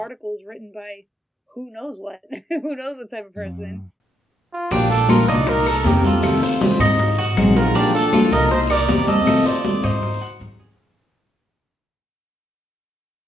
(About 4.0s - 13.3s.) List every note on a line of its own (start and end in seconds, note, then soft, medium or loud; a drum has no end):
4.53 4.73 F4 medium
4.71 5.24 A#1 medium
4.71 4.89 F3 medium
4.71 4.90 A#3 medium
4.71 5.08 D4 medium
4.71 4.90 D4 medium
4.71 4.88 F4 medium
4.71 4.90 G4 loud
4.71 high bongo medium
4.71 high conga soft
4.71 long guiro medium
4.90 5.08 A#3 soft
4.90 5.09 D4 soft
4.90 5.08 F4 medium
4.90 5.11 A4 loud
4.90 high bongo soft
4.90 high conga soft
5.08 5.27 F3 medium
5.08 5.27 A#3 medium
5.08 5.28 D4 medium
5.08 5.28 F4 medium
5.08 5.27 F4 medium
5.08 5.30 A#4 medium
5.08 high bongo medium
5.08 high conga medium
5.08 short guiro medium
5.08 claves medium
5.27 5.81 C2 loud
5.27 5.46 A#3 soft
5.27 5.47 D4 soft
5.27 5.65 D#4 medium
5.27 5.47 F4 medium
5.27 5.50 D5 loud
5.27 high conga soft
5.27 short guiro medium
5.47 5.70 A#4 loud
5.47 muted steel-string acoustic guitar stroke medium
5.47 high bongo medium
5.47 high conga soft
5.47 long guiro medium
5.66 5.89 A4 medium
5.66 6.03 A#4 medium
5.66 high bongo soft
5.66 high conga soft
5.66 claves medium
5.84 6.19 F2 medium
5.84 6.03 C3 medium
5.84 6.04 D#3 medium
5.84 6.04 A#3 medium
5.84 6.03 C4 medium
5.84 6.02 G4 medium
5.84 6.05 G4 medium
5.84 high bongo medium
5.84 low bongo medium
5.84 short guiro medium
6.03 6.23 A#3 soft
6.03 6.23 C4 soft
6.03 6.41 F4 medium
6.03 6.22 G4 soft
6.03 6.41 A4 medium
6.03 high bongo soft
6.03 high conga medium
6.03 short guiro medium
6.22 6.41 C3 medium
6.22 6.41 D#3 medium
6.22 6.42 A3 medium
6.22 6.42 C4 medium
6.22 6.41 F4 medium
6.22 high bongo medium
6.22 high conga soft
6.22 long guiro medium
6.22 claves medium
6.42 6.60 A3 soft
6.42 6.61 C4 soft
6.42 6.61 F4 medium
6.42 6.80 C5 medium
6.42 high bongo soft
6.42 high conga soft
6.61 6.79 C3 medium
6.61 6.80 D#3 medium
6.61 6.80 A3 medium
6.61 6.80 C4 medium
6.61 6.79 F4 medium
6.61 high bongo medium
6.61 high conga loud
6.61 short guiro medium
6.79 7.33 G#2 loud
6.79 6.99 A3 soft
6.79 6.98 C4 soft
6.79 7.17 D#4 medium
6.79 6.98 F4 soft
6.79 high conga medium
6.79 short guiro medium
6.79 claves medium
6.99 muted steel-string acoustic guitar stroke medium
6.99 high bongo medium
6.99 high conga soft
6.99 long guiro medium
7.18 7.55 F#4 medium
7.18 high conga soft
7.36 7.71 A#1 medium
7.36 7.55 D#3 medium
7.36 7.56 F#3 medium
7.36 7.56 C4 medium
7.36 7.55 D#4 medium
7.36 7.54 G#4 medium
7.36 high bongo medium
7.36 low bongo medium
7.36 high conga medium
7.36 short guiro medium
7.36 claves medium
7.56 7.75 C4 soft
7.56 7.75 D#4 soft
7.56 7.77 F4 medium
7.56 7.74 G#4 soft
7.56 7.75 A#4 medium
7.56 high bongo soft
7.56 high conga soft
7.56 short guiro medium
7.74 7.93 F3 medium
7.74 7.94 A#3 medium
7.74 8.12 D4 medium
7.74 7.94 D4 medium
7.74 7.93 F4 loud
7.74 7.94 G4 medium
7.74 high bongo medium
7.74 long guiro medium
7.93 8.12 A#3 soft
7.93 8.13 D4 soft
7.93 8.12 F4 medium
7.93 8.34 A4 loud
7.93 high bongo soft
7.93 high conga soft
8.13 8.32 F3 medium
8.13 8.32 A#3 medium
8.13 8.32 D4 medium
8.13 8.32 F4 medium
8.13 8.30 F4 medium
8.13 high bongo medium
8.13 high conga loud
8.13 short guiro medium
8.13 claves medium
8.31 8.85 C2 medium
8.31 8.50 A#3 soft
8.31 8.51 D4 soft
8.31 8.69 D#4 medium
8.31 8.50 F4 medium
8.31 8.51 A#4 medium
8.31 short guiro medium
8.51 8.60 C5 loud
8.51 muted steel-string acoustic guitar stroke medium
8.51 high bongo medium
8.51 high conga soft
8.51 long guiro medium
8.70 9.07 A#4 medium
8.70 9.10 D5 loud
8.70 high bongo soft
8.70 high conga soft
8.70 claves medium
8.88 9.23 F2 medium
8.88 9.07 C3 medium
8.88 9.07 D#3 medium
8.88 9.07 A#3 medium
8.88 9.07 C4 medium
8.88 9.06 G4 medium
8.88 high bongo medium
8.88 low bongo medium
8.88 high conga soft
8.88 short guiro medium
9.07 9.27 A#3 soft
9.07 9.27 C4 soft
9.07 9.26 G4 soft
9.07 9.45 A4 medium
9.07 9.48 D#5 loud
9.07 high bongo soft
9.07 high conga medium
9.07 short guiro medium
9.26 9.45 C3 medium
9.26 9.45 D#3 medium
9.26 9.45 A3 medium
9.26 9.45 C4 medium
9.26 9.44 F4 medium
9.26 high bongo medium
9.26 high conga soft
9.26 long guiro medium
9.26 claves medium
9.45 9.64 A3 soft
9.45 9.64 C4 soft
9.45 9.64 F4 medium
9.45 9.83 C5 medium
9.45 9.86 D5 loud
9.45 high bongo soft
9.45 high conga soft
9.64 9.83 C3 medium
9.64 9.83 D#3 medium
9.64 9.83 A3 medium
9.64 9.82 C4 medium
9.64 9.81 F4 medium
9.64 high bongo medium
9.64 high conga loud
9.64 short guiro medium
9.83 10.37 G#2 loud
9.83 10.02 A3 soft
9.83 10.01 C4 soft
9.83 10.21 D#4 medium
9.83 10.02 F4 medium
9.83 10.41 C5 loud
9.83 high conga medium
9.83 short guiro medium
9.83 claves medium
10.02 muted steel-string acoustic guitar stroke medium
10.02 high bongo medium
10.02 high conga soft
10.02 long guiro medium
10.21 10.58 F#4 medium
10.21 high conga soft
10.39 10.74 G#2 medium
10.39 10.58 D#3 medium
10.39 10.59 F#3 medium
10.39 10.59 C4 medium
10.39 10.59 D#4 medium
10.39 10.58 G#4 medium
10.39 high bongo medium
10.39 low bongo medium
10.39 high conga medium
10.39 short guiro medium
10.39 claves medium
10.58 10.79 C4 soft
10.58 10.78 D#4 soft
10.58 10.78 G#4 medium
10.58 high bongo soft
10.58 high conga soft
10.58 short guiro medium